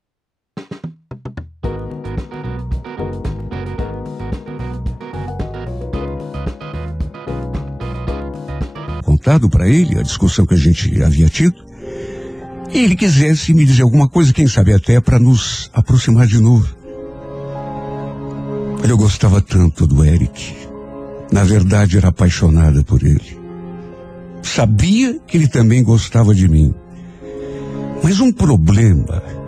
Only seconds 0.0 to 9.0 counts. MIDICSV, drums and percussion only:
0, 0, Header, 1, 2, 480
1, 0, Start_track
1, 0, Tempo, 536673
1, 1469, Time_signature, 4, 2, 24, 8
1, 8055, End_track
2, 0, Start_track
2, 0, Title_t, "Drums"
2, 509, Note_on_c, 9, 38, 65
2, 598, Note_off_c, 9, 38, 0
2, 636, Note_on_c, 9, 38, 72
2, 726, Note_off_c, 9, 38, 0
2, 748, Note_on_c, 9, 48, 69
2, 838, Note_off_c, 9, 48, 0
2, 993, Note_on_c, 9, 47, 69
2, 1082, Note_off_c, 9, 47, 0
2, 1121, Note_on_c, 9, 47, 81
2, 1210, Note_off_c, 9, 47, 0
2, 1228, Note_on_c, 9, 43, 95
2, 1318, Note_off_c, 9, 43, 0
2, 1467, Note_on_c, 9, 42, 51
2, 1469, Note_on_c, 9, 36, 109
2, 1478, Note_on_c, 9, 62, 30
2, 1557, Note_off_c, 9, 42, 0
2, 1559, Note_off_c, 9, 36, 0
2, 1567, Note_off_c, 9, 62, 0
2, 1604, Note_on_c, 9, 62, 30
2, 1693, Note_off_c, 9, 62, 0
2, 1712, Note_on_c, 9, 63, 77
2, 1801, Note_off_c, 9, 63, 0
2, 1832, Note_on_c, 9, 42, 52
2, 1921, Note_off_c, 9, 42, 0
2, 1945, Note_on_c, 9, 36, 98
2, 1950, Note_on_c, 9, 38, 93
2, 1954, Note_on_c, 9, 42, 57
2, 1955, Note_on_c, 9, 62, 35
2, 2035, Note_off_c, 9, 36, 0
2, 2040, Note_off_c, 9, 38, 0
2, 2043, Note_off_c, 9, 42, 0
2, 2045, Note_off_c, 9, 62, 0
2, 2090, Note_on_c, 9, 62, 33
2, 2090, Note_on_c, 9, 63, 50
2, 2179, Note_off_c, 9, 62, 0
2, 2179, Note_off_c, 9, 63, 0
2, 2192, Note_on_c, 9, 64, 67
2, 2282, Note_off_c, 9, 64, 0
2, 2314, Note_on_c, 9, 42, 41
2, 2404, Note_off_c, 9, 42, 0
2, 2430, Note_on_c, 9, 36, 101
2, 2435, Note_on_c, 9, 62, 38
2, 2435, Note_on_c, 9, 64, 69
2, 2438, Note_on_c, 9, 42, 58
2, 2520, Note_off_c, 9, 36, 0
2, 2525, Note_off_c, 9, 62, 0
2, 2525, Note_off_c, 9, 64, 0
2, 2528, Note_off_c, 9, 42, 0
2, 2562, Note_on_c, 9, 62, 28
2, 2652, Note_off_c, 9, 62, 0
2, 2677, Note_on_c, 9, 63, 76
2, 2767, Note_off_c, 9, 63, 0
2, 2798, Note_on_c, 9, 42, 46
2, 2887, Note_off_c, 9, 42, 0
2, 2901, Note_on_c, 9, 42, 58
2, 2904, Note_on_c, 9, 38, 84
2, 2910, Note_on_c, 9, 62, 33
2, 2910, Note_on_c, 9, 63, 68
2, 2912, Note_on_c, 9, 36, 90
2, 2990, Note_off_c, 9, 42, 0
2, 2993, Note_off_c, 9, 38, 0
2, 2999, Note_off_c, 9, 62, 0
2, 2999, Note_off_c, 9, 63, 0
2, 3001, Note_off_c, 9, 36, 0
2, 3042, Note_on_c, 9, 62, 37
2, 3131, Note_off_c, 9, 62, 0
2, 3157, Note_on_c, 9, 64, 85
2, 3246, Note_off_c, 9, 64, 0
2, 3275, Note_on_c, 9, 42, 46
2, 3364, Note_off_c, 9, 42, 0
2, 3387, Note_on_c, 9, 42, 50
2, 3389, Note_on_c, 9, 36, 118
2, 3396, Note_on_c, 9, 62, 31
2, 3477, Note_off_c, 9, 42, 0
2, 3478, Note_off_c, 9, 36, 0
2, 3486, Note_off_c, 9, 62, 0
2, 3523, Note_on_c, 9, 62, 27
2, 3612, Note_off_c, 9, 62, 0
2, 3626, Note_on_c, 9, 46, 61
2, 3630, Note_on_c, 9, 63, 70
2, 3715, Note_off_c, 9, 46, 0
2, 3719, Note_off_c, 9, 63, 0
2, 3750, Note_on_c, 9, 42, 49
2, 3839, Note_off_c, 9, 42, 0
2, 3865, Note_on_c, 9, 36, 89
2, 3867, Note_on_c, 9, 62, 37
2, 3869, Note_on_c, 9, 38, 114
2, 3873, Note_on_c, 9, 42, 58
2, 3954, Note_off_c, 9, 36, 0
2, 3956, Note_off_c, 9, 62, 0
2, 3959, Note_off_c, 9, 38, 0
2, 3962, Note_off_c, 9, 42, 0
2, 4004, Note_on_c, 9, 62, 35
2, 4004, Note_on_c, 9, 63, 57
2, 4093, Note_off_c, 9, 62, 0
2, 4093, Note_off_c, 9, 63, 0
2, 4106, Note_on_c, 9, 64, 70
2, 4113, Note_on_c, 9, 46, 51
2, 4196, Note_off_c, 9, 64, 0
2, 4203, Note_off_c, 9, 46, 0
2, 4232, Note_on_c, 9, 42, 40
2, 4321, Note_off_c, 9, 42, 0
2, 4347, Note_on_c, 9, 36, 109
2, 4352, Note_on_c, 9, 62, 34
2, 4352, Note_on_c, 9, 64, 74
2, 4354, Note_on_c, 9, 42, 61
2, 4437, Note_off_c, 9, 36, 0
2, 4441, Note_off_c, 9, 62, 0
2, 4441, Note_off_c, 9, 64, 0
2, 4443, Note_off_c, 9, 42, 0
2, 4475, Note_on_c, 9, 38, 30
2, 4479, Note_on_c, 9, 62, 26
2, 4565, Note_off_c, 9, 38, 0
2, 4568, Note_off_c, 9, 62, 0
2, 4591, Note_on_c, 9, 46, 65
2, 4596, Note_on_c, 9, 63, 69
2, 4680, Note_off_c, 9, 46, 0
2, 4685, Note_off_c, 9, 63, 0
2, 4721, Note_on_c, 9, 42, 50
2, 4810, Note_off_c, 9, 42, 0
2, 4822, Note_on_c, 9, 42, 52
2, 4825, Note_on_c, 9, 38, 93
2, 4828, Note_on_c, 9, 62, 35
2, 4828, Note_on_c, 9, 63, 74
2, 4831, Note_on_c, 9, 36, 93
2, 4911, Note_off_c, 9, 42, 0
2, 4915, Note_off_c, 9, 38, 0
2, 4918, Note_off_c, 9, 62, 0
2, 4918, Note_off_c, 9, 63, 0
2, 4921, Note_off_c, 9, 36, 0
2, 4957, Note_on_c, 9, 62, 35
2, 5046, Note_off_c, 9, 62, 0
2, 5068, Note_on_c, 9, 64, 80
2, 5075, Note_on_c, 9, 46, 65
2, 5158, Note_off_c, 9, 64, 0
2, 5164, Note_off_c, 9, 46, 0
2, 5199, Note_on_c, 9, 42, 47
2, 5288, Note_off_c, 9, 42, 0
2, 5305, Note_on_c, 9, 42, 53
2, 5308, Note_on_c, 9, 36, 116
2, 5310, Note_on_c, 9, 62, 33
2, 5395, Note_off_c, 9, 42, 0
2, 5398, Note_off_c, 9, 36, 0
2, 5399, Note_off_c, 9, 62, 0
2, 5436, Note_on_c, 9, 62, 29
2, 5526, Note_off_c, 9, 62, 0
2, 5544, Note_on_c, 9, 63, 74
2, 5549, Note_on_c, 9, 46, 63
2, 5634, Note_off_c, 9, 63, 0
2, 5638, Note_off_c, 9, 46, 0
2, 5667, Note_on_c, 9, 42, 53
2, 5757, Note_off_c, 9, 42, 0
2, 5782, Note_on_c, 9, 36, 102
2, 5787, Note_on_c, 9, 38, 100
2, 5791, Note_on_c, 9, 42, 55
2, 5871, Note_off_c, 9, 36, 0
2, 5877, Note_off_c, 9, 38, 0
2, 5880, Note_off_c, 9, 42, 0
2, 5917, Note_on_c, 9, 62, 33
2, 5917, Note_on_c, 9, 63, 56
2, 6006, Note_off_c, 9, 62, 0
2, 6006, Note_off_c, 9, 63, 0
2, 6024, Note_on_c, 9, 64, 70
2, 6030, Note_on_c, 9, 46, 49
2, 6113, Note_off_c, 9, 64, 0
2, 6119, Note_off_c, 9, 46, 0
2, 6151, Note_on_c, 9, 42, 41
2, 6241, Note_off_c, 9, 42, 0
2, 6265, Note_on_c, 9, 36, 121
2, 6265, Note_on_c, 9, 62, 38
2, 6265, Note_on_c, 9, 64, 73
2, 6271, Note_on_c, 9, 42, 59
2, 6355, Note_off_c, 9, 36, 0
2, 6355, Note_off_c, 9, 62, 0
2, 6355, Note_off_c, 9, 64, 0
2, 6360, Note_off_c, 9, 42, 0
2, 6392, Note_on_c, 9, 62, 28
2, 6482, Note_off_c, 9, 62, 0
2, 6508, Note_on_c, 9, 46, 61
2, 6510, Note_on_c, 9, 63, 78
2, 6597, Note_off_c, 9, 46, 0
2, 6599, Note_off_c, 9, 63, 0
2, 6641, Note_on_c, 9, 42, 48
2, 6731, Note_off_c, 9, 42, 0
2, 6742, Note_on_c, 9, 63, 73
2, 6746, Note_on_c, 9, 42, 51
2, 6750, Note_on_c, 9, 36, 88
2, 6750, Note_on_c, 9, 38, 89
2, 6832, Note_off_c, 9, 63, 0
2, 6836, Note_off_c, 9, 42, 0
2, 6839, Note_off_c, 9, 38, 0
2, 6840, Note_off_c, 9, 36, 0
2, 6987, Note_on_c, 9, 64, 83
2, 6990, Note_on_c, 9, 46, 58
2, 7076, Note_off_c, 9, 64, 0
2, 7080, Note_off_c, 9, 46, 0
2, 7114, Note_on_c, 9, 42, 43
2, 7204, Note_off_c, 9, 42, 0
2, 7225, Note_on_c, 9, 36, 108
2, 7226, Note_on_c, 9, 42, 58
2, 7226, Note_on_c, 9, 62, 29
2, 7315, Note_off_c, 9, 36, 0
2, 7315, Note_off_c, 9, 62, 0
2, 7316, Note_off_c, 9, 42, 0
2, 7350, Note_on_c, 9, 62, 32
2, 7439, Note_off_c, 9, 62, 0
2, 7456, Note_on_c, 9, 63, 73
2, 7467, Note_on_c, 9, 46, 63
2, 7545, Note_off_c, 9, 63, 0
2, 7556, Note_off_c, 9, 46, 0
2, 7583, Note_on_c, 9, 42, 50
2, 7672, Note_off_c, 9, 42, 0
2, 7699, Note_on_c, 9, 36, 105
2, 7705, Note_on_c, 9, 38, 98
2, 7709, Note_on_c, 9, 42, 59
2, 7788, Note_off_c, 9, 36, 0
2, 7795, Note_off_c, 9, 38, 0
2, 7798, Note_off_c, 9, 42, 0
2, 7832, Note_on_c, 9, 62, 33
2, 7832, Note_on_c, 9, 63, 51
2, 7922, Note_off_c, 9, 62, 0
2, 7922, Note_off_c, 9, 63, 0
2, 7939, Note_on_c, 9, 64, 74
2, 7947, Note_on_c, 9, 46, 53
2, 8028, Note_off_c, 9, 64, 0
2, 8037, Note_off_c, 9, 46, 0
2, 8055, End_track
0, 0, End_of_file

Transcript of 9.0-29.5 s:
contado para ele a discussão que a gente havia tido. E ele quisesse me dizer alguma coisa, quem sabe até para nos aproximar de novo. Eu gostava tanto do Eric. Na verdade, era apaixonada por ele. Sabia que ele também gostava de mim. Mas um problema